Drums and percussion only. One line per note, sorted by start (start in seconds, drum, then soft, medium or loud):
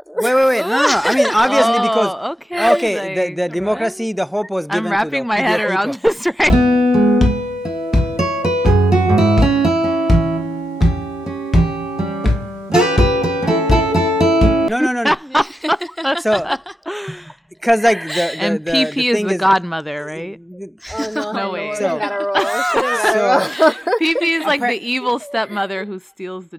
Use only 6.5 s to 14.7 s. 7.21 kick medium
7.94 kick medium
8.66 kick medium
9.38 kick medium
10.10 kick medium
10.82 kick medium
11.54 kick medium
12.26 kick medium
12.98 kick medium
13.70 kick medium
14.41 kick medium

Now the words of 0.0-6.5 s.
Wait, wait, wait. No, no, no. I mean, obviously, Oh, because okay, okay, like, the, the democracy, the hope was given. I'm to wrapping the my head around people. this right